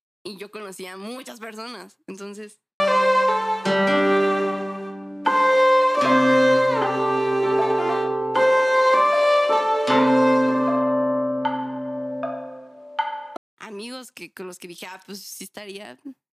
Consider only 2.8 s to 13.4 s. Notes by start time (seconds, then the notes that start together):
Already playing: G3
2.88 C5
3.28 A4
3.64 G3 G4 A4
3.87 D4
5.26 C5, high woodblock
5.97 D5
6.01 C3 C5
6.05 low woodblock
6.76 A4
6.81 G4, high woodblock
7.43 A4
7.59 A4, low woodblock
7.70 G4
7.79 F4
7.89 G4
8.36 C5, high woodblock
8.93 D5
9.12 low woodblock
9.49 A4
9.87 C3 C5, high woodblock
10.48 D5
10.68 low woodblock
11.45 high woodblock
12.23 low woodblock
12.99 high woodblock